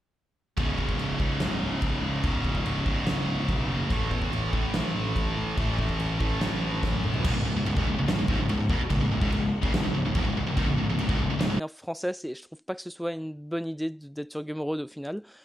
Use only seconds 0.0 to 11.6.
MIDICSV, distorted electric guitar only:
0, 0, Header, 1, 3, 480
1, 0, Start_track
1, 0, Key_signature, 4, "minor"
1, 0, Tempo, 416089
1, 660, Time_signature, 4, 2, 24, 8
1, 13377, End_track
2, 0, Start_track
2, 0, Title_t, "Distorted electric guitar"
2, 0, Program_c, 0, 30
2, 660, Note_on_c, 0, 37, 81
2, 683, Note_on_c, 0, 44, 86
2, 702, Note_on_c, 0, 49, 94
2, 1373, Note_off_c, 0, 49, 0
2, 1378, Note_off_c, 0, 44, 0
2, 1378, Note_on_c, 0, 49, 76
2, 1395, Note_on_c, 0, 44, 75
2, 1412, Note_off_c, 0, 37, 0
2, 1417, Note_on_c, 0, 37, 60
2, 2554, Note_off_c, 0, 37, 0
2, 2567, Note_off_c, 0, 49, 0
2, 2568, Note_on_c, 0, 37, 89
2, 2576, Note_off_c, 0, 44, 0
2, 2592, Note_on_c, 0, 44, 85
2, 2613, Note_on_c, 0, 49, 93
2, 3282, Note_off_c, 0, 37, 0
2, 3282, Note_off_c, 0, 49, 0
2, 3295, Note_off_c, 0, 44, 0
2, 3296, Note_on_c, 0, 49, 79
2, 3314, Note_on_c, 0, 44, 84
2, 3341, Note_on_c, 0, 37, 73
2, 4481, Note_off_c, 0, 37, 0
2, 4486, Note_on_c, 0, 45, 84
2, 4488, Note_off_c, 0, 49, 0
2, 4497, Note_off_c, 0, 44, 0
2, 4516, Note_on_c, 0, 52, 91
2, 4531, Note_on_c, 0, 57, 101
2, 5211, Note_off_c, 0, 57, 0
2, 5216, Note_on_c, 0, 57, 76
2, 5236, Note_off_c, 0, 52, 0
2, 5241, Note_on_c, 0, 52, 81
2, 5247, Note_off_c, 0, 45, 0
2, 5252, Note_on_c, 0, 45, 66
2, 6410, Note_off_c, 0, 45, 0
2, 6410, Note_off_c, 0, 57, 0
2, 6424, Note_on_c, 0, 45, 78
2, 6446, Note_off_c, 0, 52, 0
2, 6450, Note_on_c, 0, 52, 84
2, 6470, Note_on_c, 0, 57, 96
2, 7125, Note_off_c, 0, 57, 0
2, 7134, Note_off_c, 0, 45, 0
2, 7138, Note_on_c, 0, 57, 76
2, 7147, Note_off_c, 0, 52, 0
2, 7163, Note_on_c, 0, 52, 69
2, 7184, Note_on_c, 0, 45, 69
2, 8332, Note_off_c, 0, 57, 0
2, 8344, Note_off_c, 0, 52, 0
2, 8351, Note_off_c, 0, 45, 0
2, 8356, Note_on_c, 0, 37, 97
2, 8371, Note_on_c, 0, 44, 106
2, 8463, Note_off_c, 0, 37, 0
2, 8468, Note_off_c, 0, 44, 0
2, 8476, Note_on_c, 0, 37, 66
2, 8482, Note_on_c, 0, 44, 64
2, 8585, Note_off_c, 0, 37, 0
2, 8594, Note_off_c, 0, 44, 0
2, 8599, Note_on_c, 0, 37, 63
2, 8607, Note_on_c, 0, 44, 65
2, 8715, Note_off_c, 0, 44, 0
2, 8716, Note_off_c, 0, 37, 0
2, 8729, Note_on_c, 0, 44, 69
2, 8730, Note_on_c, 0, 37, 66
2, 8826, Note_off_c, 0, 37, 0
2, 8840, Note_on_c, 0, 37, 64
2, 8841, Note_off_c, 0, 44, 0
2, 8853, Note_on_c, 0, 44, 70
2, 8956, Note_off_c, 0, 37, 0
2, 8963, Note_off_c, 0, 44, 0
2, 8971, Note_on_c, 0, 40, 83
2, 8979, Note_on_c, 0, 47, 84
2, 9074, Note_off_c, 0, 40, 0
2, 9079, Note_off_c, 0, 47, 0
2, 9093, Note_on_c, 0, 37, 66
2, 9097, Note_on_c, 0, 44, 78
2, 9192, Note_off_c, 0, 37, 0
2, 9195, Note_off_c, 0, 44, 0
2, 9205, Note_on_c, 0, 37, 70
2, 9209, Note_on_c, 0, 44, 73
2, 9303, Note_off_c, 0, 37, 0
2, 9311, Note_off_c, 0, 44, 0
2, 9317, Note_on_c, 0, 37, 69
2, 9325, Note_on_c, 0, 44, 70
2, 9426, Note_off_c, 0, 37, 0
2, 9428, Note_off_c, 0, 44, 0
2, 9440, Note_on_c, 0, 37, 68
2, 9441, Note_on_c, 0, 44, 69
2, 9548, Note_off_c, 0, 37, 0
2, 9552, Note_off_c, 0, 44, 0
2, 9562, Note_on_c, 0, 37, 92
2, 9566, Note_on_c, 0, 44, 101
2, 9665, Note_off_c, 0, 37, 0
2, 9671, Note_off_c, 0, 44, 0
2, 9679, Note_on_c, 0, 37, 56
2, 9687, Note_on_c, 0, 44, 66
2, 9783, Note_off_c, 0, 37, 0
2, 9789, Note_off_c, 0, 44, 0
2, 9797, Note_on_c, 0, 37, 65
2, 9803, Note_on_c, 0, 44, 77
2, 9986, Note_off_c, 0, 37, 0
2, 9989, Note_off_c, 0, 44, 0
2, 10037, Note_on_c, 0, 40, 92
2, 10049, Note_on_c, 0, 47, 91
2, 10146, Note_off_c, 0, 40, 0
2, 10152, Note_off_c, 0, 47, 0
2, 10266, Note_on_c, 0, 37, 71
2, 10270, Note_on_c, 0, 44, 74
2, 10375, Note_off_c, 0, 37, 0
2, 10381, Note_off_c, 0, 44, 0
2, 10389, Note_on_c, 0, 37, 73
2, 10395, Note_on_c, 0, 44, 77
2, 10500, Note_off_c, 0, 37, 0
2, 10512, Note_off_c, 0, 44, 0
2, 10514, Note_on_c, 0, 37, 62
2, 10525, Note_on_c, 0, 44, 73
2, 10616, Note_off_c, 0, 37, 0
2, 10626, Note_off_c, 0, 44, 0
2, 10630, Note_on_c, 0, 37, 95
2, 10640, Note_on_c, 0, 44, 106
2, 10726, Note_off_c, 0, 37, 0
2, 10732, Note_off_c, 0, 44, 0
2, 10740, Note_on_c, 0, 37, 72
2, 10746, Note_on_c, 0, 44, 74
2, 10936, Note_off_c, 0, 37, 0
2, 10939, Note_off_c, 0, 44, 0
2, 11096, Note_on_c, 0, 42, 84
2, 11109, Note_on_c, 0, 49, 102
2, 11214, Note_off_c, 0, 42, 0
2, 11220, Note_on_c, 0, 37, 61
2, 11221, Note_off_c, 0, 49, 0
2, 11232, Note_on_c, 0, 44, 67
2, 11327, Note_off_c, 0, 37, 0
2, 11336, Note_off_c, 0, 44, 0
2, 11341, Note_on_c, 0, 37, 71
2, 11350, Note_on_c, 0, 44, 78
2, 11454, Note_off_c, 0, 37, 0
2, 11456, Note_off_c, 0, 44, 0
2, 11467, Note_on_c, 0, 37, 64
2, 11470, Note_on_c, 0, 44, 73
2, 11587, Note_off_c, 0, 37, 0
2, 11588, Note_off_c, 0, 44, 0
2, 11598, Note_on_c, 0, 37, 52
2, 11601, Note_on_c, 0, 44, 63
2, 11706, Note_off_c, 0, 37, 0
2, 11710, Note_on_c, 0, 40, 88
2, 11713, Note_off_c, 0, 44, 0
2, 11719, Note_on_c, 0, 47, 100
2, 11821, Note_off_c, 0, 40, 0
2, 11825, Note_off_c, 0, 47, 0
2, 11833, Note_on_c, 0, 37, 72
2, 11843, Note_on_c, 0, 44, 76
2, 11949, Note_off_c, 0, 37, 0
2, 11954, Note_off_c, 0, 44, 0
2, 11966, Note_on_c, 0, 37, 69
2, 11968, Note_on_c, 0, 44, 74
2, 12065, Note_off_c, 0, 37, 0
2, 12072, Note_off_c, 0, 44, 0
2, 12079, Note_on_c, 0, 37, 70
2, 12086, Note_on_c, 0, 44, 67
2, 12186, Note_off_c, 0, 37, 0
2, 12195, Note_off_c, 0, 44, 0
2, 12200, Note_on_c, 0, 37, 97
2, 12211, Note_on_c, 0, 44, 113
2, 12305, Note_off_c, 0, 37, 0
2, 12311, Note_off_c, 0, 44, 0
2, 12325, Note_on_c, 0, 37, 61
2, 12326, Note_on_c, 0, 44, 65
2, 12426, Note_off_c, 0, 37, 0
2, 12430, Note_off_c, 0, 44, 0
2, 12439, Note_on_c, 0, 37, 63
2, 12444, Note_on_c, 0, 44, 78
2, 12552, Note_off_c, 0, 37, 0
2, 12554, Note_off_c, 0, 44, 0
2, 12576, Note_on_c, 0, 37, 69
2, 12583, Note_on_c, 0, 44, 77
2, 12679, Note_off_c, 0, 37, 0
2, 12683, Note_off_c, 0, 44, 0
2, 12695, Note_on_c, 0, 37, 69
2, 12701, Note_on_c, 0, 44, 77
2, 12793, Note_off_c, 0, 37, 0
2, 12797, Note_on_c, 0, 40, 85
2, 12802, Note_off_c, 0, 44, 0
2, 12811, Note_on_c, 0, 47, 88
2, 12903, Note_off_c, 0, 40, 0
2, 12910, Note_off_c, 0, 47, 0
2, 12923, Note_on_c, 0, 37, 65
2, 12931, Note_on_c, 0, 44, 69
2, 13025, Note_off_c, 0, 37, 0
2, 13027, Note_off_c, 0, 44, 0
2, 13039, Note_on_c, 0, 37, 73
2, 13041, Note_on_c, 0, 44, 68
2, 13127, Note_off_c, 0, 37, 0
2, 13132, Note_off_c, 0, 44, 0
2, 13141, Note_on_c, 0, 37, 66
2, 13146, Note_on_c, 0, 44, 68
2, 13250, Note_off_c, 0, 37, 0
2, 13260, Note_off_c, 0, 44, 0
2, 13264, Note_on_c, 0, 37, 70
2, 13274, Note_on_c, 0, 44, 78
2, 13375, Note_off_c, 0, 37, 0
2, 13377, Note_off_c, 0, 44, 0
2, 13377, End_track
3, 0, Start_track
3, 0, Title_t, "Muted distorted electric guitar strokes"
3, 10154, Note_on_c, 9, 29, 62
3, 10270, Note_off_c, 9, 29, 0
3, 13377, End_track
0, 0, End_of_file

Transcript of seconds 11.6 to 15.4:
est en français, c'est, je trouve pas que ce soit une bonne idée d'être sur Gumroad au final.